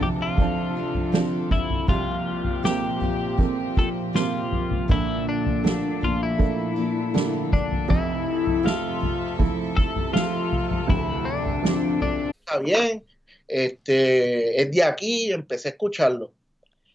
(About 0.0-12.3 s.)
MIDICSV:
0, 0, Header, 1, 6, 480
1, 0, Start_track
1, 0, Key_signature, -1, "minor"
1, 0, Tempo, 750000
1, 1210, Time_signature, 4, 2, 24, 8
1, 7887, End_track
2, 0, Start_track
2, 0, Title_t, "Clean electric guitar"
2, 0, Program_c, 0, 27
2, 17, Note_on_c, 0, 67, 75
2, 49, Note_off_c, 0, 67, 0
2, 142, Note_on_c, 0, 65, 84
2, 971, Note_off_c, 0, 65, 0
2, 974, Note_on_c, 0, 64, 67
2, 1207, Note_off_c, 0, 64, 0
2, 1210, Note_on_c, 0, 65, 91
2, 1694, Note_off_c, 0, 65, 0
2, 1696, Note_on_c, 0, 67, 69
2, 2148, Note_off_c, 0, 67, 0
2, 2423, Note_on_c, 0, 69, 81
2, 2486, Note_off_c, 0, 69, 0
2, 2661, Note_on_c, 0, 65, 83
2, 3143, Note_off_c, 0, 65, 0
2, 3146, Note_on_c, 0, 64, 98
2, 3361, Note_off_c, 0, 64, 0
2, 3384, Note_on_c, 0, 62, 81
2, 3868, Note_on_c, 0, 65, 75
2, 3871, Note_off_c, 0, 62, 0
2, 3971, Note_off_c, 0, 65, 0
2, 3987, Note_on_c, 0, 64, 69
2, 4818, Note_off_c, 0, 64, 0
2, 4820, Note_on_c, 0, 62, 71
2, 5054, Note_off_c, 0, 62, 0
2, 5057, Note_on_c, 0, 64, 94
2, 5541, Note_on_c, 0, 65, 66
2, 5548, Note_off_c, 0, 64, 0
2, 5990, Note_off_c, 0, 65, 0
2, 6250, Note_on_c, 0, 69, 91
2, 6484, Note_off_c, 0, 69, 0
2, 6487, Note_on_c, 0, 65, 88
2, 6973, Note_off_c, 0, 65, 0
2, 6976, Note_on_c, 0, 64, 101
2, 7202, Note_on_c, 0, 62, 85
2, 7220, Note_off_c, 0, 64, 0
2, 7686, Note_off_c, 0, 62, 0
2, 7693, Note_on_c, 0, 62, 78
2, 7887, Note_off_c, 0, 62, 0
2, 7887, End_track
3, 0, Start_track
3, 0, Title_t, "String section"
3, 0, Program_c, 1, 48
3, 0, Note_on_c, 1, 48, 79
3, 0, Note_on_c, 1, 53, 69
3, 0, Note_on_c, 1, 62, 71
3, 0, Note_on_c, 1, 69, 88
3, 1182, Note_off_c, 1, 69, 0
3, 1194, Note_off_c, 1, 48, 0
3, 1194, Note_off_c, 1, 62, 0
3, 1205, Note_on_c, 1, 67, 82
3, 1206, Note_on_c, 1, 46, 70
3, 1207, Note_on_c, 1, 60, 68
3, 3108, Note_off_c, 1, 46, 0
3, 3108, Note_off_c, 1, 67, 0
3, 3109, Note_off_c, 1, 60, 0
3, 3131, Note_on_c, 1, 46, 74
3, 3133, Note_on_c, 1, 69, 78
3, 3134, Note_on_c, 1, 62, 72
3, 5031, Note_off_c, 1, 46, 0
3, 5033, Note_off_c, 1, 62, 0
3, 5056, Note_on_c, 1, 76, 68
3, 5060, Note_on_c, 1, 48, 77
3, 6942, Note_off_c, 1, 53, 0
3, 6954, Note_off_c, 1, 76, 0
3, 6970, Note_on_c, 1, 53, 73
3, 6971, Note_on_c, 1, 62, 68
3, 7887, Note_off_c, 1, 48, 0
3, 7887, Note_off_c, 1, 53, 0
3, 7887, Note_off_c, 1, 62, 0
3, 7887, Note_off_c, 1, 69, 0
3, 7887, End_track
4, 0, Start_track
4, 0, Title_t, "Steel-string acoustic guitar"
4, 0, Program_c, 2, 25
4, 1, Note_on_c, 2, 69, 48
4, 15, Note_on_c, 2, 62, 46
4, 21, Note_on_c, 2, 60, 38
4, 235, Note_off_c, 2, 60, 0
4, 235, Note_on_c, 2, 53, 50
4, 242, Note_on_c, 2, 60, 53
4, 243, Note_off_c, 2, 62, 0
4, 245, Note_off_c, 2, 69, 0
4, 251, Note_on_c, 2, 62, 59
4, 255, Note_on_c, 2, 69, 58
4, 473, Note_off_c, 2, 69, 0
4, 481, Note_on_c, 2, 69, 48
4, 482, Note_off_c, 2, 53, 0
4, 483, Note_off_c, 2, 62, 0
4, 486, Note_off_c, 2, 60, 0
4, 491, Note_on_c, 2, 62, 51
4, 503, Note_on_c, 2, 60, 39
4, 717, Note_on_c, 2, 50, 69
4, 719, Note_off_c, 2, 60, 0
4, 720, Note_off_c, 2, 62, 0
4, 722, Note_on_c, 2, 53, 74
4, 725, Note_off_c, 2, 69, 0
4, 727, Note_on_c, 2, 60, 79
4, 728, Note_on_c, 2, 62, 80
4, 732, Note_on_c, 2, 69, 78
4, 1197, Note_off_c, 2, 50, 0
4, 1199, Note_on_c, 2, 48, 65
4, 1201, Note_off_c, 2, 53, 0
4, 1204, Note_off_c, 2, 60, 0
4, 1204, Note_on_c, 2, 55, 71
4, 1207, Note_on_c, 2, 58, 75
4, 1208, Note_off_c, 2, 62, 0
4, 1210, Note_off_c, 2, 69, 0
4, 1210, Note_on_c, 2, 65, 76
4, 1212, Note_on_c, 2, 67, 74
4, 1674, Note_off_c, 2, 48, 0
4, 1680, Note_off_c, 2, 55, 0
4, 1682, Note_on_c, 2, 48, 66
4, 1687, Note_off_c, 2, 58, 0
4, 1688, Note_on_c, 2, 55, 66
4, 1690, Note_on_c, 2, 58, 71
4, 1691, Note_off_c, 2, 67, 0
4, 1692, Note_off_c, 2, 65, 0
4, 1695, Note_on_c, 2, 65, 70
4, 1697, Note_on_c, 2, 67, 67
4, 1913, Note_off_c, 2, 67, 0
4, 1921, Note_on_c, 2, 67, 46
4, 1922, Note_off_c, 2, 65, 0
4, 1926, Note_off_c, 2, 48, 0
4, 1929, Note_off_c, 2, 55, 0
4, 1930, Note_off_c, 2, 58, 0
4, 1930, Note_on_c, 2, 65, 44
4, 1941, Note_on_c, 2, 58, 42
4, 2160, Note_off_c, 2, 58, 0
4, 2160, Note_on_c, 2, 55, 52
4, 2165, Note_off_c, 2, 67, 0
4, 2168, Note_off_c, 2, 65, 0
4, 2168, Note_on_c, 2, 58, 54
4, 2176, Note_on_c, 2, 65, 59
4, 2184, Note_on_c, 2, 67, 53
4, 2393, Note_off_c, 2, 67, 0
4, 2401, Note_on_c, 2, 67, 46
4, 2403, Note_off_c, 2, 65, 0
4, 2405, Note_off_c, 2, 55, 0
4, 2409, Note_off_c, 2, 58, 0
4, 2411, Note_on_c, 2, 65, 40
4, 2423, Note_on_c, 2, 58, 37
4, 2643, Note_on_c, 2, 48, 65
4, 2644, Note_off_c, 2, 58, 0
4, 2645, Note_off_c, 2, 67, 0
4, 2649, Note_on_c, 2, 55, 67
4, 2650, Note_off_c, 2, 65, 0
4, 2651, Note_on_c, 2, 58, 69
4, 2658, Note_on_c, 2, 65, 64
4, 2658, Note_on_c, 2, 67, 67
4, 3122, Note_on_c, 2, 46, 61
4, 3124, Note_off_c, 2, 48, 0
4, 3126, Note_on_c, 2, 50, 65
4, 3127, Note_off_c, 2, 55, 0
4, 3129, Note_off_c, 2, 58, 0
4, 3129, Note_on_c, 2, 53, 68
4, 3132, Note_on_c, 2, 58, 68
4, 3133, Note_off_c, 2, 65, 0
4, 3134, Note_off_c, 2, 67, 0
4, 3135, Note_on_c, 2, 62, 79
4, 3140, Note_on_c, 2, 69, 72
4, 3599, Note_off_c, 2, 46, 0
4, 3601, Note_off_c, 2, 50, 0
4, 3606, Note_on_c, 2, 46, 57
4, 3608, Note_off_c, 2, 58, 0
4, 3609, Note_on_c, 2, 50, 60
4, 3610, Note_off_c, 2, 53, 0
4, 3611, Note_off_c, 2, 62, 0
4, 3612, Note_on_c, 2, 53, 61
4, 3616, Note_on_c, 2, 58, 65
4, 3618, Note_off_c, 2, 69, 0
4, 3619, Note_on_c, 2, 62, 64
4, 3621, Note_on_c, 2, 69, 65
4, 3839, Note_off_c, 2, 69, 0
4, 3847, Note_on_c, 2, 69, 48
4, 3848, Note_off_c, 2, 46, 0
4, 3848, Note_off_c, 2, 62, 0
4, 3849, Note_off_c, 2, 50, 0
4, 3851, Note_off_c, 2, 53, 0
4, 3853, Note_off_c, 2, 58, 0
4, 3855, Note_on_c, 2, 62, 39
4, 3861, Note_on_c, 2, 58, 39
4, 3868, Note_on_c, 2, 53, 42
4, 4077, Note_off_c, 2, 53, 0
4, 4084, Note_off_c, 2, 58, 0
4, 4085, Note_on_c, 2, 53, 53
4, 4088, Note_off_c, 2, 69, 0
4, 4089, Note_off_c, 2, 62, 0
4, 4092, Note_on_c, 2, 58, 53
4, 4097, Note_on_c, 2, 62, 54
4, 4105, Note_on_c, 2, 69, 61
4, 4319, Note_off_c, 2, 69, 0
4, 4327, Note_off_c, 2, 53, 0
4, 4327, Note_off_c, 2, 62, 0
4, 4327, Note_on_c, 2, 69, 51
4, 4331, Note_off_c, 2, 58, 0
4, 4335, Note_on_c, 2, 62, 48
4, 4343, Note_on_c, 2, 58, 49
4, 4349, Note_on_c, 2, 53, 34
4, 4568, Note_off_c, 2, 53, 0
4, 4568, Note_off_c, 2, 58, 0
4, 4568, Note_off_c, 2, 69, 0
4, 4569, Note_on_c, 2, 46, 81
4, 4571, Note_on_c, 2, 50, 79
4, 4572, Note_off_c, 2, 62, 0
4, 4576, Note_on_c, 2, 53, 84
4, 4576, Note_on_c, 2, 58, 78
4, 4580, Note_on_c, 2, 62, 83
4, 4580, Note_on_c, 2, 69, 85
4, 5040, Note_off_c, 2, 53, 0
4, 5043, Note_on_c, 2, 53, 63
4, 5044, Note_off_c, 2, 58, 0
4, 5047, Note_on_c, 2, 60, 71
4, 5049, Note_off_c, 2, 46, 0
4, 5050, Note_off_c, 2, 50, 0
4, 5051, Note_off_c, 2, 62, 0
4, 5054, Note_on_c, 2, 64, 84
4, 5056, Note_off_c, 2, 69, 0
4, 5059, Note_on_c, 2, 69, 73
4, 5522, Note_off_c, 2, 53, 0
4, 5524, Note_on_c, 2, 53, 67
4, 5529, Note_off_c, 2, 60, 0
4, 5531, Note_on_c, 2, 60, 66
4, 5532, Note_off_c, 2, 64, 0
4, 5538, Note_off_c, 2, 69, 0
4, 5541, Note_on_c, 2, 69, 62
4, 5756, Note_off_c, 2, 69, 0
4, 5764, Note_on_c, 2, 69, 46
4, 5767, Note_off_c, 2, 53, 0
4, 5771, Note_off_c, 2, 60, 0
4, 5785, Note_on_c, 2, 60, 33
4, 6004, Note_on_c, 2, 53, 53
4, 6006, Note_off_c, 2, 60, 0
4, 6007, Note_off_c, 2, 69, 0
4, 6014, Note_on_c, 2, 60, 54
4, 6020, Note_on_c, 2, 64, 55
4, 6027, Note_on_c, 2, 69, 62
4, 6238, Note_off_c, 2, 69, 0
4, 6247, Note_off_c, 2, 53, 0
4, 6247, Note_off_c, 2, 64, 0
4, 6252, Note_off_c, 2, 60, 0
4, 6255, Note_on_c, 2, 64, 45
4, 6267, Note_on_c, 2, 60, 44
4, 6487, Note_off_c, 2, 60, 0
4, 6491, Note_on_c, 2, 53, 66
4, 6492, Note_off_c, 2, 64, 0
4, 6494, Note_on_c, 2, 60, 64
4, 6506, Note_on_c, 2, 69, 77
4, 6973, Note_on_c, 2, 50, 65
4, 6977, Note_off_c, 2, 53, 0
4, 6979, Note_off_c, 2, 60, 0
4, 6980, Note_on_c, 2, 53, 64
4, 6982, Note_on_c, 2, 60, 70
4, 6984, Note_on_c, 2, 62, 80
4, 6985, Note_off_c, 2, 69, 0
4, 6987, Note_on_c, 2, 69, 74
4, 7444, Note_off_c, 2, 50, 0
4, 7452, Note_on_c, 2, 50, 60
4, 7454, Note_off_c, 2, 53, 0
4, 7456, Note_off_c, 2, 60, 0
4, 7456, Note_on_c, 2, 53, 75
4, 7457, Note_off_c, 2, 62, 0
4, 7458, Note_on_c, 2, 60, 71
4, 7459, Note_off_c, 2, 69, 0
4, 7464, Note_on_c, 2, 62, 66
4, 7465, Note_on_c, 2, 69, 72
4, 7684, Note_off_c, 2, 69, 0
4, 7691, Note_off_c, 2, 50, 0
4, 7691, Note_on_c, 2, 69, 47
4, 7693, Note_off_c, 2, 53, 0
4, 7694, Note_off_c, 2, 60, 0
4, 7695, Note_off_c, 2, 62, 0
4, 7702, Note_on_c, 2, 62, 43
4, 7711, Note_on_c, 2, 60, 40
4, 7887, Note_off_c, 2, 60, 0
4, 7887, Note_off_c, 2, 62, 0
4, 7887, Note_off_c, 2, 69, 0
4, 7887, End_track
5, 0, Start_track
5, 0, Title_t, "Upright piano"
5, 0, Program_c, 3, 0
5, 0, Control_c, 3, 64, 127
5, 0, Note_on_c, 3, 26, 57
5, 0, Note_on_c, 3, 38, 59
5, 0, Note_on_c, 3, 53, 44
5, 0, Note_on_c, 3, 60, 36
5, 0, Note_on_c, 3, 62, 43
5, 236, Note_off_c, 3, 53, 0
5, 237, Note_off_c, 3, 60, 0
5, 239, Note_off_c, 3, 62, 0
5, 246, Note_on_c, 3, 53, 48
5, 248, Note_on_c, 3, 60, 45
5, 250, Note_on_c, 3, 62, 49
5, 713, Note_off_c, 3, 53, 0
5, 715, Note_off_c, 3, 60, 0
5, 716, Note_off_c, 3, 62, 0
5, 727, Note_on_c, 3, 53, 50
5, 731, Note_on_c, 3, 60, 42
5, 735, Note_on_c, 3, 62, 50
5, 1184, Note_off_c, 3, 26, 0
5, 1184, Note_off_c, 3, 38, 0
5, 1194, Note_off_c, 3, 53, 0
5, 1196, Note_off_c, 3, 60, 0
5, 1198, Note_off_c, 3, 62, 0
5, 1205, Note_on_c, 3, 36, 58
5, 1219, Control_c, 3, 64, 0
5, 1326, Control_c, 3, 64, 127
5, 1690, Note_on_c, 3, 53, 40
5, 1691, Note_on_c, 3, 58, 39
5, 1693, Note_on_c, 3, 60, 47
5, 2156, Note_off_c, 3, 53, 0
5, 2156, Note_off_c, 3, 58, 0
5, 2157, Note_off_c, 3, 60, 0
5, 2165, Note_on_c, 3, 53, 41
5, 2170, Note_on_c, 3, 58, 44
5, 2173, Note_on_c, 3, 60, 53
5, 2633, Note_off_c, 3, 53, 0
5, 2635, Note_off_c, 3, 58, 0
5, 2637, Note_off_c, 3, 60, 0
5, 2655, Note_on_c, 3, 58, 40
5, 2656, Note_on_c, 3, 53, 47
5, 2658, Note_on_c, 3, 60, 46
5, 3102, Note_off_c, 3, 36, 0
5, 3118, Note_off_c, 3, 58, 0
5, 3119, Note_off_c, 3, 53, 0
5, 3119, Note_off_c, 3, 60, 0
5, 3132, Note_on_c, 3, 34, 52
5, 3136, Note_on_c, 3, 46, 59
5, 3138, Control_c, 3, 64, 0
5, 3248, Control_c, 3, 64, 127
5, 3606, Note_on_c, 3, 57, 42
5, 3611, Note_on_c, 3, 58, 33
5, 3613, Note_on_c, 3, 62, 44
5, 4074, Note_off_c, 3, 57, 0
5, 4076, Note_off_c, 3, 58, 0
5, 4077, Note_off_c, 3, 62, 0
5, 4085, Note_on_c, 3, 57, 46
5, 4088, Note_on_c, 3, 62, 52
5, 4089, Note_on_c, 3, 58, 41
5, 4553, Note_off_c, 3, 57, 0
5, 4554, Note_off_c, 3, 62, 0
5, 4555, Note_off_c, 3, 58, 0
5, 4568, Note_on_c, 3, 57, 45
5, 4573, Note_on_c, 3, 58, 45
5, 4574, Note_on_c, 3, 62, 51
5, 5025, Note_off_c, 3, 34, 0
5, 5027, Note_off_c, 3, 46, 0
5, 5035, Note_off_c, 3, 57, 0
5, 5037, Note_off_c, 3, 58, 0
5, 5038, Note_off_c, 3, 62, 0
5, 5046, Note_on_c, 3, 29, 58
5, 5047, Note_on_c, 3, 41, 67
5, 5057, Control_c, 3, 64, 0
5, 5161, Control_c, 3, 64, 127
5, 5530, Note_on_c, 3, 53, 43
5, 5532, Note_on_c, 3, 57, 38
5, 5533, Note_on_c, 3, 76, 46
5, 5996, Note_off_c, 3, 53, 0
5, 5996, Note_off_c, 3, 57, 0
5, 5997, Note_off_c, 3, 76, 0
5, 6007, Note_on_c, 3, 57, 41
5, 6008, Note_on_c, 3, 53, 47
5, 6012, Note_on_c, 3, 64, 51
5, 6474, Note_off_c, 3, 53, 0
5, 6474, Note_off_c, 3, 57, 0
5, 6476, Note_off_c, 3, 64, 0
5, 6484, Note_on_c, 3, 53, 46
5, 6488, Note_on_c, 3, 57, 42
5, 6489, Note_on_c, 3, 76, 51
5, 6943, Note_off_c, 3, 29, 0
5, 6943, Note_off_c, 3, 41, 0
5, 6952, Note_off_c, 3, 53, 0
5, 6954, Note_off_c, 3, 57, 0
5, 6955, Note_off_c, 3, 76, 0
5, 6961, Note_on_c, 3, 38, 60
5, 6963, Note_on_c, 3, 26, 57
5, 6977, Control_c, 3, 64, 0
5, 7081, Control_c, 3, 64, 127
5, 7443, Note_on_c, 3, 53, 43
5, 7443, Note_on_c, 3, 60, 38
5, 7445, Note_on_c, 3, 62, 44
5, 7887, Note_off_c, 3, 26, 0
5, 7887, Note_off_c, 3, 38, 0
5, 7887, Note_off_c, 3, 53, 0
5, 7887, Note_off_c, 3, 60, 0
5, 7887, Note_off_c, 3, 62, 0
5, 7887, End_track
6, 0, Start_track
6, 0, Title_t, "Drums"
6, 5, Note_on_c, 9, 43, 57
6, 69, Note_off_c, 9, 43, 0
6, 242, Note_on_c, 9, 36, 78
6, 243, Note_on_c, 9, 43, 55
6, 306, Note_off_c, 9, 36, 0
6, 307, Note_off_c, 9, 43, 0
6, 606, Note_on_c, 9, 43, 51
6, 670, Note_off_c, 9, 43, 0
6, 729, Note_on_c, 9, 38, 95
6, 793, Note_off_c, 9, 38, 0
6, 964, Note_on_c, 9, 43, 62
6, 967, Note_on_c, 9, 36, 76
6, 1028, Note_off_c, 9, 43, 0
6, 1031, Note_off_c, 9, 36, 0
6, 1089, Note_on_c, 9, 43, 58
6, 1153, Note_off_c, 9, 43, 0
6, 1205, Note_on_c, 9, 43, 96
6, 1206, Note_on_c, 9, 36, 97
6, 1269, Note_off_c, 9, 43, 0
6, 1270, Note_off_c, 9, 36, 0
6, 1563, Note_on_c, 9, 43, 55
6, 1627, Note_off_c, 9, 43, 0
6, 1694, Note_on_c, 9, 38, 97
6, 1758, Note_off_c, 9, 38, 0
6, 1929, Note_on_c, 9, 43, 54
6, 1993, Note_off_c, 9, 43, 0
6, 2167, Note_on_c, 9, 36, 78
6, 2231, Note_off_c, 9, 36, 0
6, 2414, Note_on_c, 9, 36, 83
6, 2478, Note_off_c, 9, 36, 0
6, 2658, Note_on_c, 9, 38, 95
6, 2722, Note_off_c, 9, 38, 0
6, 2895, Note_on_c, 9, 43, 55
6, 2959, Note_off_c, 9, 43, 0
6, 3014, Note_on_c, 9, 43, 61
6, 3078, Note_off_c, 9, 43, 0
6, 3133, Note_on_c, 9, 43, 88
6, 3134, Note_on_c, 9, 36, 98
6, 3197, Note_off_c, 9, 43, 0
6, 3198, Note_off_c, 9, 36, 0
6, 3494, Note_on_c, 9, 43, 55
6, 3558, Note_off_c, 9, 43, 0
6, 3621, Note_on_c, 9, 38, 96
6, 3685, Note_off_c, 9, 38, 0
6, 3857, Note_on_c, 9, 43, 56
6, 3921, Note_off_c, 9, 43, 0
6, 4094, Note_on_c, 9, 36, 79
6, 4158, Note_off_c, 9, 36, 0
6, 4585, Note_on_c, 9, 38, 92
6, 4649, Note_off_c, 9, 38, 0
6, 4817, Note_on_c, 9, 43, 56
6, 4818, Note_on_c, 9, 36, 78
6, 4881, Note_off_c, 9, 43, 0
6, 4882, Note_off_c, 9, 36, 0
6, 4941, Note_on_c, 9, 43, 61
6, 5005, Note_off_c, 9, 43, 0
6, 5059, Note_on_c, 9, 36, 100
6, 5061, Note_on_c, 9, 43, 93
6, 5123, Note_off_c, 9, 36, 0
6, 5125, Note_off_c, 9, 43, 0
6, 5420, Note_on_c, 9, 43, 56
6, 5484, Note_off_c, 9, 43, 0
6, 5547, Note_on_c, 9, 38, 93
6, 5611, Note_off_c, 9, 38, 0
6, 5778, Note_on_c, 9, 43, 56
6, 5842, Note_off_c, 9, 43, 0
6, 6014, Note_on_c, 9, 36, 74
6, 6015, Note_on_c, 9, 43, 52
6, 6078, Note_off_c, 9, 36, 0
6, 6079, Note_off_c, 9, 43, 0
6, 6257, Note_on_c, 9, 36, 76
6, 6321, Note_off_c, 9, 36, 0
6, 6375, Note_on_c, 9, 43, 54
6, 6439, Note_off_c, 9, 43, 0
6, 6499, Note_on_c, 9, 38, 100
6, 6563, Note_off_c, 9, 38, 0
6, 6734, Note_on_c, 9, 43, 58
6, 6798, Note_off_c, 9, 43, 0
6, 6853, Note_on_c, 9, 43, 57
6, 6917, Note_off_c, 9, 43, 0
6, 6973, Note_on_c, 9, 36, 98
6, 6973, Note_on_c, 9, 43, 98
6, 7037, Note_off_c, 9, 36, 0
6, 7037, Note_off_c, 9, 43, 0
6, 7333, Note_on_c, 9, 43, 54
6, 7397, Note_off_c, 9, 43, 0
6, 7456, Note_on_c, 9, 38, 94
6, 7520, Note_off_c, 9, 38, 0
6, 7689, Note_on_c, 9, 43, 52
6, 7753, Note_off_c, 9, 43, 0
6, 7887, End_track
0, 0, End_of_file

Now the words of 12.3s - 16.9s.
está bien, este, es de aquí, empecé a escucharlo.